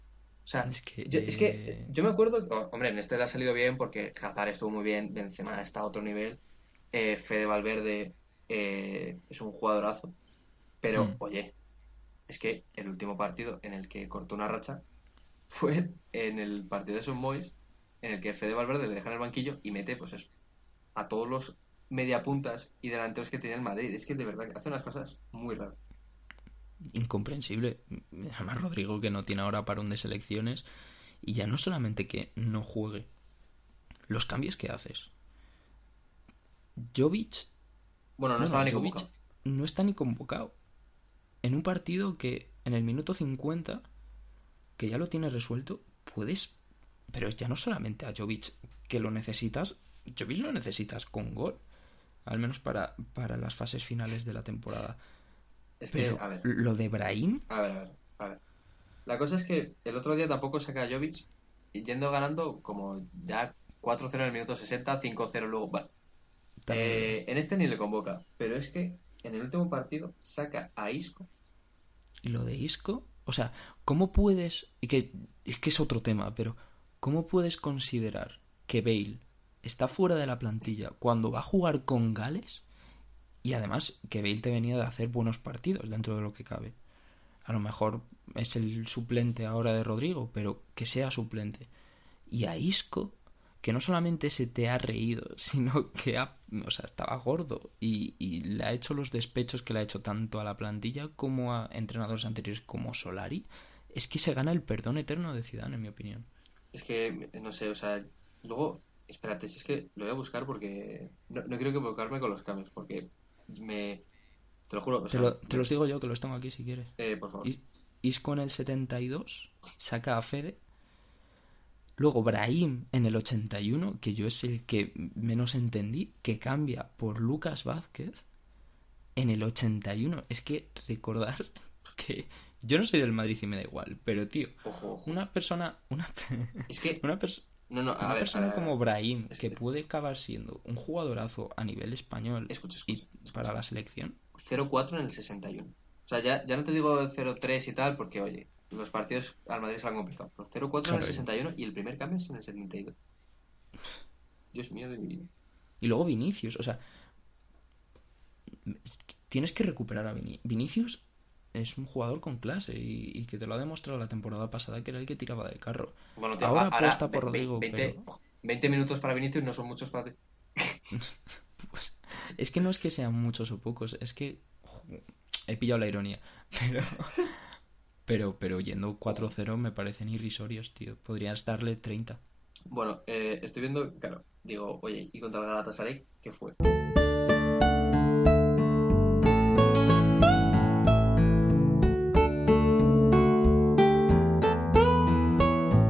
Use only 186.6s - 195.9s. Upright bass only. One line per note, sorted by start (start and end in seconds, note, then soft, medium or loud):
186.63 186.90 D2 medium
186.96 187.49 D2 medium
187.60 188.03 C#2 medium
188.25 188.78 D2 medium
188.90 189.17 G1 medium
189.22 189.49 A1 medium
189.55 190.08 A1 medium
190.20 190.62 G1 medium
190.85 191.38 A1 medium
191.50 191.76 C#2 medium
191.82 192.09 D2 medium
192.14 192.68 D2 loud
192.79 193.22 C#2 medium
193.44 193.97 D2 medium
194.09 194.62 E2 loud
194.74 195.27 E2 loud
195.39 195.72 E2 medium
195.71 195.89 A1 medium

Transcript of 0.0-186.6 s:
sea, Es que, yo, es que yo me acuerdo, oh, hombre, en este le ha salido bien porque Hazard estuvo muy bien, Benzema está a otro nivel, eh, Fede Valverde eh, es un jugadorazo, pero Mm. oye, es que el último partido en el que cortó una racha fue en el partido de Son Boys, en el que Fede Valverde le deja en el banquillo y mete, pues eso, a todos los mediapuntas y delanteros que tenía el Madrid. Es que de verdad que hace unas cosas muy raras. incomprensible. Además, Rodrigo que no tiene ahora parón de selecciones. Y ya no solamente que no juegue, los cambios que haces. Jovic Bueno, no, no, estaba ni convocado. no está ni convocado. En un partido que en el minuto 50, que ya lo tienes resuelto, puedes... Pero ya no solamente a Jovic, que lo necesitas, Jovic lo necesitas con gol. Al menos para, para las fases finales de la temporada. Es que, Pero a ver, lo de Brahim, a ver, a ver, a ver. La cosa es que el otro día tampoco saca a Jovic yendo ganando como ya 4-0 en el minuto 60, 5-0 luego. También- eh, en este ni le convoca, pero es que en el último partido saca a Isco. Y lo de Isco, o sea, ¿cómo puedes, y que es que es otro tema, pero ¿cómo puedes considerar que Bale está fuera de la plantilla cuando va a jugar con Gales? Y además que Bale te venía de hacer buenos partidos dentro de lo que cabe. A lo mejor es el suplente ahora de Rodrigo, pero que sea suplente. Y a Isco, que no solamente se te ha reído, sino que ha, o sea, estaba gordo y, y le ha hecho los despechos que le ha hecho tanto a la plantilla como a entrenadores anteriores como Solari, es que se gana el perdón eterno de Zidane, en mi opinión. Es que, no sé, o sea, luego, espérate, si es que lo voy a buscar porque no, no quiero equivocarme con los cambios, porque me... Te lo juro, o Te, sea, lo- te los digo yo, que los tengo aquí si quieres. eh, por favor. I- Isco en el 72 saca a Fede. Luego Brahim en el 81, que yo es el que menos entendí, que cambia por Lucas Vázquez en el 81. Es que recordar que yo no soy del Madrid y me da igual, pero tío, Ojo, ojo. una persona, una, Es que, una, pers- no, no, a una ver, persona a ver, como Brahim, Es que que- puede acabar siendo un jugadorazo a nivel español Escucha, y escucha, escucha. para la selección, 0-4 en el 61. O sea, ya, ya no te digo 0-3 y tal, porque, oye, los partidos al Madrid se han complicado. Pero 0-4 en el 61 y el primer cambio es en el 72. Dios mío de mi vida. Y luego Vinicius, o sea, tienes que recuperar a Vini- Vinicius. Es un jugador con clase y, y que te lo ha demostrado la temporada pasada que era el que tiraba del carro. Bueno, tío, Ahora ahora, apuesta por ve- ve- Rodrigo, 20, pero- ojo, 20 minutos para Vinicius no son muchos para ti. Es que no es que sean muchos o pocos, es que he pillado la ironía, pero pero pero yendo 4-0 me parecen irrisorios, tío. Podrías darle 30. Bueno, eh, estoy viendo, claro, digo, oye, ¿y contra el Galatasaray qué fue?